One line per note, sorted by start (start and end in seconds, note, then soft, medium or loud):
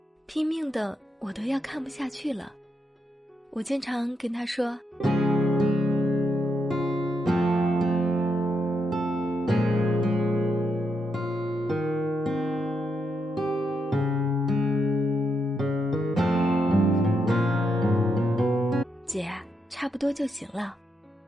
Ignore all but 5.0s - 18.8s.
5.03 7.22 C#3 medium
5.03 7.26 F3 medium
5.03 5.59 G#3 medium
5.03 7.23 C#4 medium
5.03 6.70 G#4 medium
5.60 7.26 G#3 medium
6.70 7.28 F4 medium
7.26 9.47 F2 medium
7.26 9.45 F3 medium
7.26 7.80 A3 medium
7.26 9.48 C4 medium
7.26 8.91 A4 medium
7.81 9.45 A3 medium
8.92 9.45 A4 medium
9.47 11.70 A#2 medium
9.47 11.67 F3 medium
9.47 10.02 G#3 medium
9.47 11.68 C#4 medium
9.47 11.14 G#4 medium
10.03 11.70 G#3 medium
11.14 11.70 F4 medium
11.69 13.92 D#3 medium
12.26 13.93 C4 medium
13.37 13.90 G4 medium
13.92 15.58 C#3 medium
14.48 16.15 G#3 medium
15.59 15.93 C#3 medium
15.93 16.15 D#3 medium
16.16 16.71 F2 medium
16.16 17.25 F3 medium
16.16 17.25 A3 medium
16.16 17.28 C4 medium
16.16 17.26 A4 medium
16.71 17.04 G2 medium
17.04 17.27 A2 medium
17.27 18.15 A#2 medium
17.27 18.36 F3 medium
17.27 18.36 A#3 medium
17.27 18.37 C#4 medium
17.27 18.40 F4 medium
17.82 18.15 G#2 medium
18.16 18.38 A#2 medium
18.38 18.84 B2 medium
18.72 18.84 C#4 medium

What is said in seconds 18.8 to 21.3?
：“姐，差不多就行了。”